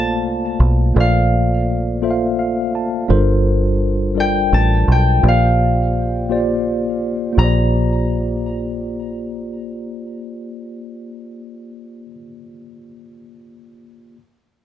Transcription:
Already playing: A#1 A3 A#3 F4 A4 C5 D5 F5 A5
0.25 C2
0.60 B1
0.94 A#1 A#3 F4 A4 C5 D5
1.00 F5
2.02 A#3 F4 A4 C5 E5
2.11 F5
2.39 F5
2.75 A5
3.08 G1 G3 D4 F4 A4 A#4 C5
4.15 G3 D4 F4 A4 A#4 D5
4.20 G5
4.53 A1 A5
4.88 B1 G5
5.22 A#1 A#3 F4 G4 C5 D5
5.28 F5
6.29 A#3 F4 G4 C5 D5
7.32 A#3 F4
7.38 A#1 G4 C5 A#5
7.44 D5

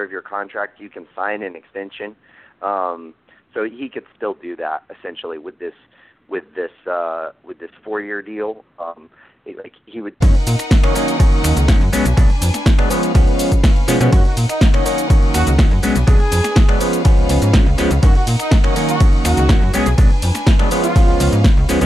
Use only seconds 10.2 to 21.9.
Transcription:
10.22 F#2 D#3 F#3 A#3 C#4 D#4 A#4 F#5, kick, closed hi-hat, ride, cabasa
10.35 closed hi-hat
10.47 A#2, open hi-hat, cabasa
10.59 finger snap, closed hi-hat, cabasa
10.71 kick, snare, closed hi-hat, ride, cabasa
10.83 D#3 F#3 A#3 C#4, finger snap, closed hi-hat
10.95 D#3 F#3 A#3 C#4, open hi-hat, cabasa
11.08 closed hi-hat, cabasa
11.19 D#3 F#3 A#3 C#4, kick, closed hi-hat, ride, cabasa
11.32 closed hi-hat
11.44 D#2, finger snap, open hi-hat, cabasa
11.57 C#2, closed hi-hat, cabasa
11.68 D#3 F#3 A#3 C#4, kick, snare, closed hi-hat, ride, cabasa
11.81 F#2, closed hi-hat
11.93 B1 F#3 G#3 B3 C#4 D4 B4 G#5, open hi-hat, cabasa
12.05 B1, closed hi-hat, cabasa
12.17 B1 F#3 G#3 B3 D4, kick, closed hi-hat, ride, cabasa
12.30 closed hi-hat
12.42 F2, open hi-hat, cabasa
12.54 finger snap, snare, closed hi-hat, cabasa
12.66 kick, snare, closed hi-hat, ride, cabasa
12.78 F#3 G#3 B3 D4, finger snap, closed hi-hat
12.90 F3 G#3 B3 C#4 F5, open hi-hat, cabasa
13.03 closed hi-hat, cabasa
13.14 C#2 F3 G#3 B3 C#4, kick, closed hi-hat, ride, cabasa
13.27 closed hi-hat
13.39 open hi-hat, cabasa
13.52 kick, closed hi-hat, cabasa
13.64 kick, snare, closed hi-hat, ride, cabasa
13.76 closed hi-hat
13.88 B2 F3 G#3 B3 C#4, open hi-hat, cabasa
14.00 B2 F3 G#3 B3 C#4, closed hi-hat, cabasa
14.12 F#2 D#3 F#3 A#3 C#4 D#4 F#4 A#4 F#5, kick, closed hi-hat, ride, cabasa
14.25 F#4, closed hi-hat
14.37 A#2, open hi-hat, cabasa
14.49 D#4, finger snap, closed hi-hat, cabasa
14.61 kick, snare, closed hi-hat, ride, cabasa
14.73 D#3 F#3 A#3 C#4, finger snap, closed hi-hat
14.85 D#3 F#3 A#3 C#4, open hi-hat, cabasa
14.98 closed hi-hat, cabasa
15.10 D#3 F#3 A#3 C#4, kick, closed hi-hat, ride, cabasa
15.23 closed hi-hat
15.34 D#2 F#4, finger snap, open hi-hat, cabasa
15.47 C#2, closed hi-hat, cabasa
15.58 D#3 F#3 A#3 C#4, kick, snare, closed hi-hat, ride, cabasa
15.71 F#2, closed hi-hat
15.83 B1 F#3 G#3 B3 C#4 D4 B4 G#5, open hi-hat, cabasa
15.96 B1, closed hi-hat, cabasa
16.07 B1 F#3 G#3 B3 D4 G#4, kick, closed hi-hat, ride, cabasa
16.20 closed hi-hat
16.32 F2, open hi-hat, cabasa
16.44 finger snap, snare, closed hi-hat, cabasa
16.56 kick, snare, closed hi-hat, ride, cabasa
16.68 F#3 G#3 B3 D4, finger snap, closed hi-hat
16.80 F3 G#3 B3 C#4 F5, open hi-hat, cabasa
16.93 closed hi-hat, cabasa
17.05 F3 G#3 B3 C#4, kick, closed hi-hat, ride, cabasa
17.17 C#2, closed hi-hat
17.29 C#2, open hi-hat, cabasa
17.42 G#2, closed hi-hat, cabasa
17.53 F3 G#3 B3 C#4, kick, snare, closed hi-hat, ride, cabasa
17.66 C#2, closed hi-hat
17.78 C#2 F3 G#3 B3 C#4, open hi-hat, cabasa
17.91 C#2, closed hi-hat, cabasa
18.02 F#2 D#3 F#3 A#3 C#4 D#4 F#4 A#4 F#5, kick, closed hi-hat, ride, cabasa
18.15 F#4, closed hi-hat
18.27 A#2, open hi-hat, cabasa
18.40 D#4, finger snap, closed hi-hat, cabasa
18.51 kick, snare, closed hi-hat, ride, cabasa
18.63 D#3 F#3 A#3 C#4, finger snap, closed hi-hat
18.76 D#3 F#3 A#3 C#4, open hi-hat, cabasa
18.89 F#4, closed hi-hat, cabasa
19.00 D#3 F#3 A#3 C#4, kick, closed hi-hat, ride, cabasa
19.13 closed hi-hat
19.25 D#2 F#4, finger snap, open hi-hat, cabasa
19.37 C#2, closed hi-hat, cabasa
19.49 D#3 F#3 A#3 C#4, kick, snare, closed hi-hat, ride, cabasa
19.62 F#2, closed hi-hat
19.73 B1 F#3 G#3 B3 C#4 D4 G#4 B4 G#5, open hi-hat, cabasa
19.86 B1, closed hi-hat, cabasa
19.98 B1 F#3 G#3 B3 D4, kick, closed hi-hat, ride, cabasa
20.10 closed hi-hat
20.22 F2, open hi-hat, cabasa
20.35 finger snap, snare, closed hi-hat, cabasa
20.47 kick, snare, closed hi-hat, ride, cabasa
20.59 F#3 G#3 B3 D4, finger snap, closed hi-hat
20.71 F3 G#3 B3 C#4 F5, open hi-hat, cabasa
20.84 F4, closed hi-hat, cabasa
20.96 F3 G#3 B3 C#4, kick, closed hi-hat, ride, cabasa
21.08 C#2, closed hi-hat
21.20 C#2, open hi-hat, cabasa
21.33 G#2, closed hi-hat, cabasa
21.44 kick, snare, closed hi-hat, ride, cabasa
21.57 C#2, closed hi-hat
21.69 C#2 F3 G#3 B3 C#4, open hi-hat, cabasa
21.81 C#2 F3 G#3 B3 C#4, closed hi-hat, cabasa

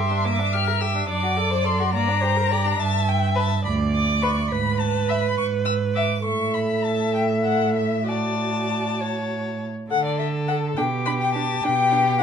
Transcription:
Already playing: G2 G4 E5 C6
0.11 D4
0.24 A#3 D6
0.39 D4
0.53 G4 F6
0.67 A#4
0.81 G4 E6
0.95 D4
1.08 F#2 D4 D5 D6
1.22 F#4
1.37 A4
1.51 C5
1.64 A4 C6
1.79 F#4
1.93 G2 A#3 D5 A#5
2.08 D4
2.22 G4 C5
2.36 A#4
2.51 G4 D5
2.65 D4
2.79 G2 E5 A5
3.08 G5
3.35 B4 A5
3.65 D2 D5 B5
3.93 D6
4.22 B4 C#6
4.51 G#2 B4 B5
4.80 A5
5.08 E5 B5
5.37 G#2 C#6
5.65 E6
5.95 E5 D6
6.25 A2 A4 E5 C#6
6.54 B5
6.84 A5
7.14 G5
7.44 F#5
7.77 E5
8.08 F#4 D5 A5
9.00 C#5
9.90 D3 A4 F#5
10.05 D5
10.19 A4 E5
10.48 A4 F#5
10.77 B2 D4 G4 G5
11.06 D4 B5
11.21 G5
11.34 D4 A5
11.64 B2 D4 G5
11.91 D4
12.19 F#5

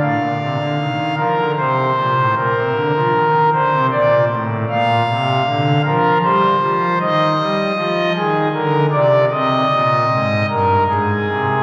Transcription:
0.00 A2 F5
0.20 A#2
0.40 C3
0.60 D3
0.79 D#3
1.18 F3 A#4
1.38 D3
1.57 C3 C5
1.96 A#2
2.17 A2
2.36 A#2 A#4
2.55 C3
2.75 D3
2.94 F3
3.13 D#3
3.52 D3 C5
3.72 C3
3.91 A#2 D5
4.31 A2
4.69 A#2 F5
5.09 C3
5.47 D3
5.85 F3 A#4
6.23 G3 C5
6.61 F3
7.00 D#3 D#5
7.40 G3
7.77 F3
8.16 D#3 G#4
8.53 D3 A#4
8.92 C3 D5
9.32 C3 D#5
9.71 A#2
10.10 G#2
10.50 G2 A#4
10.89 G#2 G#4
11.30 C3

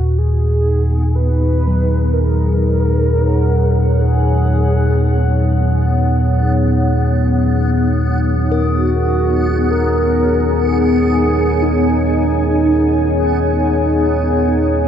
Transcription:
Already playing: D#2 A#2 F#4
0.16 D#4 G#4
0.20 B3
1.15 B4
1.61 G#4
1.67 F#3
2.13 A#4
2.36 C#5
2.61 F#5
4.02 G#4
8.52 A#4
8.75 F#4
9.00 G#5
9.71 A#4
10.66 G#4
11.62 D#4

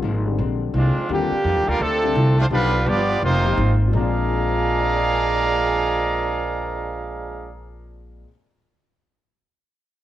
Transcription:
0.02 G#1 A#2 F3 G#3 D4
0.26 D3 G3 C4 D4
0.38 A#1 A#2 G#3 C4 D4
0.74 C2 G#2 A#2 D3 F3 G#3 C4 D4 F4
1.09 D#2 A#2 D3 D#3 G3 A#3 C4 D4 F4 G4
1.13 F4
1.31 muted upright bass stroke
1.44 F2 D#3 G3 D4 F4
1.56 D#2
1.67 D2 D3 G3 A#3 D4 F4 A#4
1.80 D2 C3 D3 F3 A3 C4 D4 A4
1.85 F4
2.03 D3 G3 C4 D4
2.15 C2 D3 A3 C4 F4
2.37 F3 A3 C4 D4 F4 C5
2.50 B1 G2 D3 F3 G3 B3 D4 F4 B4
2.54 D4
2.86 G1 G2 F3 B3 D4 F4 G4 D5
3.21 F1 F2 C3 D#3 A#3 C4 D#4 F4 C5
3.25 C4
3.45 F3 A#3 D#4 G4
3.57 G#1 F2 D#3 A#3 C4
3.88 A#2 F3
3.92 A#1 A#2 F3 G#3 D4 G#4 D5 F5 A#5
3.97 G#3 C4 D4
4.30 F4
4.38 G#4
4.45 C5
4.55 F5
4.65 G#5
4.99 G#6

